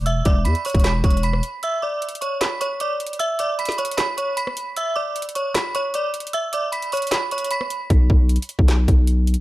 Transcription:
Already playing: E1
0.06 E5 E6, closed hi-hat
0.25 E1 D5 D6, kick, closed hi-hat
0.45 E2 B5 B6, closed hi-hat
0.55 closed hi-hat
0.65 C#5 C#6, closed hi-hat, open hi-hat
0.70 closed hi-hat
0.74 E1, kick, closed hi-hat
0.79 closed hi-hat
0.84 B5 B6, snare, clap, closed hi-hat
1.04 E1 C#5 C#6, kick, closed hi-hat
1.10 closed hi-hat
1.17 closed hi-hat
1.23 B5 B6, closed hi-hat
1.33 cross-stick
1.43 closed hi-hat
1.63 E5 E6, closed hi-hat
1.82 D5 D6
2.02 closed hi-hat
2.09 closed hi-hat
2.15 closed hi-hat
2.21 C#5 C#6, closed hi-hat
2.41 B5 B6, snare, clap, closed hi-hat
2.61 C#5 C#6, closed hi-hat
2.80 D5 D6, closed hi-hat
3.00 closed hi-hat
3.07 closed hi-hat
3.13 closed hi-hat
3.19 E5 E6, closed hi-hat
3.39 D5 D6, closed hi-hat
3.59 B5 B6, closed hi-hat
3.65 snare, closed hi-hat
3.72 closed hi-hat
3.78 C#5 C#6, closed hi-hat
3.85 closed hi-hat
3.91 closed hi-hat
3.97 B5 B6, snare, clap, closed hi-hat
4.17 C#5 C#6, closed hi-hat
4.37 B5 B6, closed hi-hat
4.47 cross-stick
4.57 closed hi-hat
4.76 E5 E6, closed hi-hat
4.96 D5 D6
5.16 closed hi-hat
5.22 closed hi-hat
5.29 closed hi-hat
5.35 C#5 C#6, closed hi-hat
5.55 B5 B6, snare, clap, closed hi-hat
5.75 C#5 C#6, closed hi-hat
5.94 D5 D6, closed hi-hat
6.14 closed hi-hat
6.20 closed hi-hat
6.27 closed hi-hat
6.33 E5 E6, closed hi-hat
6.53 D5 D6, closed hi-hat
6.72 B5 B6, closed hi-hat
6.82 closed hi-hat
6.92 C#5 C#6, closed hi-hat, open hi-hat
6.97 closed hi-hat
7.02 closed hi-hat
7.07 closed hi-hat
7.11 B5 B6, snare, clap, closed hi-hat
7.31 C#5 C#6, closed hi-hat
7.38 closed hi-hat
7.44 closed hi-hat
7.51 B5 B6, closed hi-hat
7.61 cross-stick
7.70 closed hi-hat
7.90 B1, kick, closed hi-hat
8.10 B1, kick
8.29 closed hi-hat
8.36 closed hi-hat
8.42 closed hi-hat
8.49 closed hi-hat
8.59 B1, kick
8.68 snare, clap, closed hi-hat
8.88 B1, kick, closed hi-hat
9.07 closed hi-hat
9.27 closed hi-hat
9.34 A1, closed hi-hat

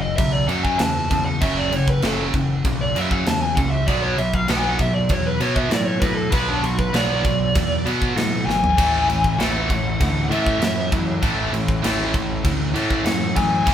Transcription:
Already playing: F#1 F#2 C#3
0.01 D#5
0.16 B1 F#2 C#3 E5, kick, crash
0.32 D5
0.48 F#2 C#3 F#3 F#5, crash
0.63 G#5, kick
0.79 E2 F#2 C#3 A5, snare, crash
1.10 E2 F#2 C#3, kick, crash
1.25 F#5
1.40 F#1 F#2 C#3 F#3 E5, kick, crash
1.57 D5
1.72 F#1 F#2 C#3 C#5, crash
1.88 B4, kick
2.02 F#1 F#2 C#3 F#3 A4, snare, crash
2.34 F#1 F#2 C#3, kick, crash
2.64 B1 F#2 C#3, kick, crash
2.81 D5
2.95 F#2 C#3 F#3 E5, crash
3.11 F#5, kick
3.26 E2 F#2 C#3 A5, snare, crash
3.41 G#5
3.55 C#2 F#2 C#3 F#5, kick, crash
3.71 E5
3.87 B1 B2 F#3 B3 D5, kick, crash
4.02 C#5
4.18 B1 B2 F#3 E5, crash
4.34 F5, kick
4.48 B1 B2 F#3 B3 F#5, snare, crash
4.59 G#5
4.69 F#5
4.79 B1 B2 F#3 E5, kick, crash
4.94 D5
5.09 E2 B2 F#3 C#5, kick, crash
5.26 B4
5.40 B2 F#3 B3 C#5, crash
5.56 E5, kick
5.70 A2 B2 F#3 D5, snare, crash
5.85 C#5
6.00 A2 B2 F#3 B4, kick, crash
6.15 A4
6.31 B1 B2 F#3 B3 B4, kick, crash
6.48 D4
6.62 B1 B2 F#3 F#4, crash
6.78 B4, kick
6.93 B1 B2 F#3 B3 D5, snare, crash
7.24 B1 B2 F#3, kick, crash
7.55 E2 B2 F#3, kick, crash
7.85 B2 F#3 B3, crash
8.02 kick
8.16 A2 B2 F#3 F#5, snare, crash
8.46 G#1 B2 F#3 G#5, snare
8.64 floor tom
8.77 A1 A2 E3 A3 C#4 E4, kick, crash
9.08 A1 A2 E3, crash
9.24 kick
9.38 A1 A2 E3 A3 C#4 E4 F#5, snare, crash
9.69 A1 A2 E3 A3 C#4 E4, kick, crash
10.00 D2 A2 E3 A3 C#4 E4, kick, crash
10.29 A2 E3 A3 E5, crash
10.46 kick
10.60 F#2 A2 E3 A3 C#4 E4, snare, crash
10.91 F#2 A2 E3 A3 C#4 E4, kick, crash
11.22 A1 A2 E3 A3 C#4 E4, kick, crash
11.52 A1 A2 E3, crash
11.68 kick
11.83 A1 A2 E3 A3 C#4 E4, snare, crash
12.13 A1 A2 E3 A3 C#4 E4, kick, crash
12.44 D2 A2 E3 A3 C#4 E4, kick, crash
12.74 A2 E3 A3, crash
12.90 kick
13.04 F#2 A2 E3 A3 C#4 E4 F#5, snare, crash
13.35 F#2 A2 E3 A3 C#4 E4 G#5, kick, crash
13.65 E1 E2 B2 E3 G#3 B3 E4, kick, crash

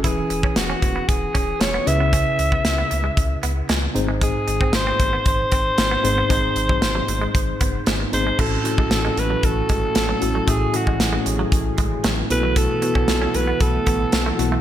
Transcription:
0.04 E1 E3 C#4 E4 G#4 B4, kick, closed hi-hat
0.30 E1, muted clean electric guitar stroke, closed hi-hat
0.43 C#4, kick
0.56 E1 F#4, snare, closed hi-hat
0.70 C#4
0.82 E1, muted clean electric guitar stroke, kick, closed hi-hat
0.96 B3
1.08 E1 G#4, kick, closed hi-hat
1.35 D#1 C#4, kick, closed hi-hat
1.60 E1 C#5, snare, closed hi-hat
1.74 B3
1.86 C#2 C#3 C#4 E4 G#4 B4 E5, muted clean electric guitar stroke, closed hi-hat
2.00 B3
2.13 C#4, kick, closed hi-hat
2.39 C#2, muted clean electric guitar stroke, closed hi-hat
2.52 B3, kick
2.65 C#2, snare, closed hi-hat
2.78 B3
2.91 C#2, muted clean electric guitar stroke, closed hi-hat
3.04 G#3
3.17 C#2, kick, closed hi-hat
3.43 C#2 B3, closed hi-hat
3.69 C#2 G#3, snare, closed hi-hat
3.82 muted clean electric guitar stroke
3.94 G#1 G#2 C4 D#4 G#4 C5, closed hi-hat
4.08 G#3
4.21 G#3 G#4, kick, closed hi-hat
4.48 G#1, muted clean electric guitar stroke, closed hi-hat
4.61 C4, kick
4.73 G#1 C5, snare, closed hi-hat
4.87 C4
5.00 G#1, muted clean electric guitar stroke, kick, closed hi-hat
5.13 B3
5.26 G#1 C5, kick, closed hi-hat
5.52 G#1 C4, kick, closed hi-hat
5.78 G#1, snare, closed hi-hat
5.91 B3
6.03 G#1 G#2 C4 D#4 G#4 C5, muted clean electric guitar stroke, closed hi-hat
6.18 B3
6.29 G#1 G#3 C4 D#4 G#4 C5, kick, closed hi-hat
6.56 G#1, muted clean electric guitar stroke, closed hi-hat
6.69 F#3, kick
6.82 G#1, snare, closed hi-hat
6.95 F#3
7.08 G#1, muted clean electric guitar stroke, closed hi-hat
7.21 G#3
7.35 G#1, kick, closed hi-hat
7.61 F#1 B3, kick, closed hi-hat
7.86 G#1 G#3, snare, closed hi-hat
8.00 muted clean electric guitar stroke
8.12 G#1 C4 D#4 G#4 C5, closed hi-hat
8.27 G#3
8.38 A1 A2 E3 A3 C#4 E4 F#4 A4, kick, crash
8.64 C#4 E4 F#4 A4, muted clean electric guitar stroke, closed hi-hat
8.78 A1 G#3, kick
8.91 A1, snare, closed hi-hat
9.05 G#3
9.17 A1 B4, muted clean electric guitar stroke, closed hi-hat
9.30 F#3
9.43 A1 A4, kick, closed hi-hat
9.69 G#1 G#3, kick, closed hi-hat
9.95 A1, snare, closed hi-hat
10.09 F#3
10.21 A1 C#4 E4 F#4 A4, muted clean electric guitar stroke, closed hi-hat
10.35 F#3
10.46 A1 A2 A3 C#4 E4 F#4 G#4 A4, kick, closed hi-hat
10.73 C#4 E4 F#4 G#4, muted clean electric guitar stroke, closed hi-hat
10.87 A1 G#3, kick
11.00 A1, snare, closed hi-hat
11.13 G#3
11.26 A1, muted clean electric guitar stroke, closed hi-hat
11.39 F#3
11.52 A1, kick, closed hi-hat
11.78 G#1 G#3, kick, closed hi-hat
12.04 A1 F#3, snare, closed hi-hat
12.18 muted clean electric guitar stroke
12.30 B1 B2 A3 B3 E4 F#4 A4 B4, closed hi-hat
12.43 F#3
12.56 B3 A4, kick, closed hi-hat
12.82 B3 E4 F#4 B4, muted clean electric guitar stroke, closed hi-hat
12.95 B1 C#4, kick
13.08 B1, snare, closed hi-hat
13.22 C#4
13.34 B1 B4, muted clean electric guitar stroke, closed hi-hat
13.47 B3
13.60 B1 A4, kick, closed hi-hat
13.87 A1 B3, kick, closed hi-hat
14.12 B1, snare, closed hi-hat
14.26 A3
14.38 B1 B2 B3 E4 F#4 A4, muted clean electric guitar stroke, closed hi-hat
14.52 A3

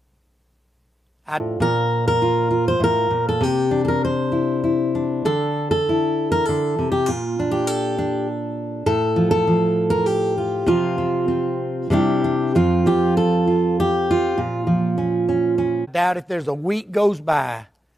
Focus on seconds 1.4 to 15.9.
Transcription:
Already playing: A2 F3 D4 F4 A4
1.60 A#2 A#4
2.08 A#4
2.22 F4
2.51 F4
2.68 C5
2.80 A2 A#4
3.10 A#2
3.29 A4
3.41 C3 G4
3.71 D4
3.85 A4 A#4
4.05 C5
4.32 E4
4.64 E4
4.95 D4
5.25 D3 A4
5.71 A4
5.89 E4
6.32 A#4
6.45 D3 A4
6.79 C3
6.92 G4
7.06 A#2 F4
7.39 D4
7.51 G4
7.67 A4
7.98 D4
8.86 A2 A4
9.16 F3
9.31 A4
9.47 F3
9.90 A#4
10.06 G4
10.38 F4
10.66 C3 F3 C4 F4
10.98 C4
11.28 C4
11.90 C3 G3 D4 E4 G4
12.24 D4
12.55 F2 F3 C4 F4
12.86 F3 G4
13.17 A4
13.48 F4
13.80 G4
14.11 F4
14.38 A#2
14.67 F3
14.98 C#4
15.29 C#4
15.58 C#4

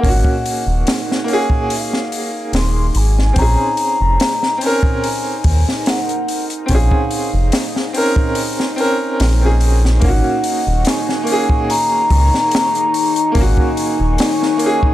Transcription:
Already playing: D#4 G#4 F#5
0.00 G#1 A#3, kick
0.04 C#4, open hi-hat
0.08 F#4
0.25 kick
0.46 open hi-hat
0.66 D#1
0.87 snare, open hi-hat
1.12 snare
1.24 A#3
1.28 C#4, open hi-hat
1.33 G#4
1.50 kick
1.70 F5, open hi-hat
1.93 snare
2.12 open hi-hat
2.53 D#1 C6, snare, open hi-hat
2.95 G#1 G#5, open hi-hat
3.19 snare
3.33 A#1 C4, kick, open hi-hat
3.38 C#4 A#5
3.42 G#4
3.77 open hi-hat
4.01 F1
4.20 snare, open hi-hat
4.43 snare
4.58 C4, open hi-hat
4.62 C#4 G#5
4.66 A#4
4.83 kick
5.04 open hi-hat
5.44 D#2, kick, open hi-hat
5.69 snare
5.86 F#5, snare, open hi-hat
6.09 closed hi-hat
6.28 open hi-hat
6.50 closed hi-hat
6.66 A#1 C4, kick, open hi-hat
6.70 C#4 F5
6.75 G#4
6.91 kick
7.11 open hi-hat
7.33 F1
7.52 snare, open hi-hat
7.76 snare
7.93 C4 C#4, open hi-hat
7.97 A#4
8.16 kick
8.35 open hi-hat
8.60 snare
8.76 C4 C#4, open hi-hat
8.80 A#4
9.20 A#1, snare, open hi-hat
9.41 C4 C#4
9.45 G#4
9.61 open hi-hat
9.85 snare
10.00 G#1 A#3 D#4 F#5 C#6, kick, open hi-hat
10.04 C#4
10.08 F#4
10.44 open hi-hat
10.67 D#1
10.85 G#5, snare, open hi-hat
11.09 snare
11.23 A#3, open hi-hat
11.28 C#4
11.32 G#4
11.50 kick
11.69 A#5, open hi-hat
12.10 C#2, kick, open hi-hat
12.34 snare
12.51 snare, open hi-hat
12.75 closed hi-hat
12.94 open hi-hat
13.16 closed hi-hat
13.32 G#1 A#3, kick, open hi-hat
13.36 C#4 G#5
13.40 F#4
13.57 kick
13.77 open hi-hat
14.00 D#1
14.18 snare, open hi-hat
14.43 snare
14.57 A#3, open hi-hat
14.62 C#4
14.66 G#4
14.83 kick

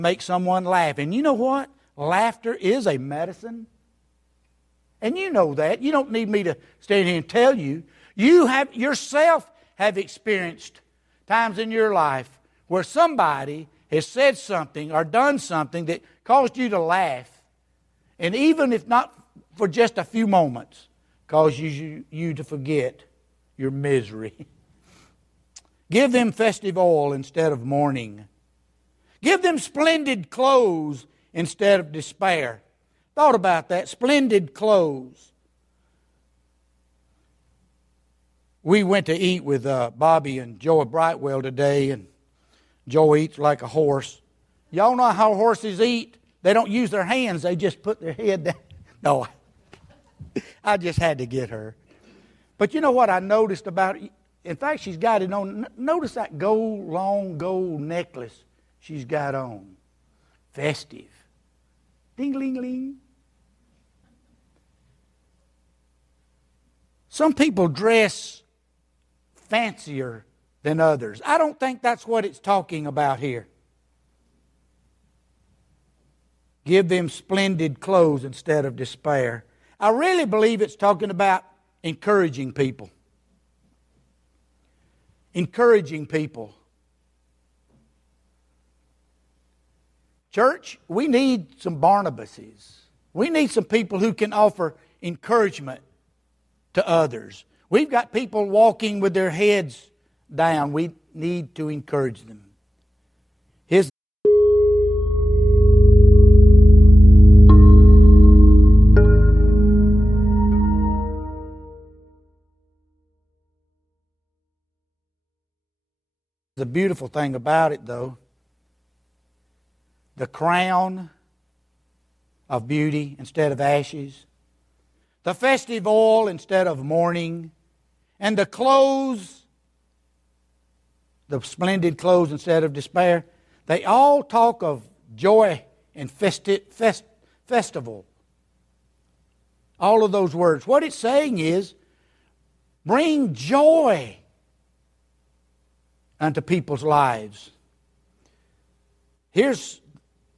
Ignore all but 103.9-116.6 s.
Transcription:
104.25 G#1 D#2 G#4
107.49 D#4
108.39 G#3
108.97 G#4
109.19 A#5
110.01 D#4
110.24 A#4

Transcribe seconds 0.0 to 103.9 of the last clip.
make someone laugh. And you know what? Laughter is a medicine. And you know that. You don't need me to stand here and tell you. You have yourself have experienced times in your life where somebody has said something or done something that caused you to laugh and even if not for just a few moments, cause you, you to forget your misery. Give them festive oil instead of mourning. Give them splendid clothes instead of despair. Thought about that. Splendid clothes. We went to eat with uh, Bobby and Joey Brightwell today, and Joe eats like a horse. Y'all know how horses eat? They don't use their hands, they just put their head down. No, I just had to get her. But you know what I noticed about it? In fact, she's got it on. Notice that gold, long gold necklace she's got on. Festive. Ding, ling, ling. Some people dress fancier than others. I don't think that's what it's talking about here. Give them splendid clothes instead of despair. I really believe it's talking about encouraging people. Encouraging people. Church, we need some Barnabases. We need some people who can offer encouragement to others. We've got people walking with their heads down. We need to encourage them. Here's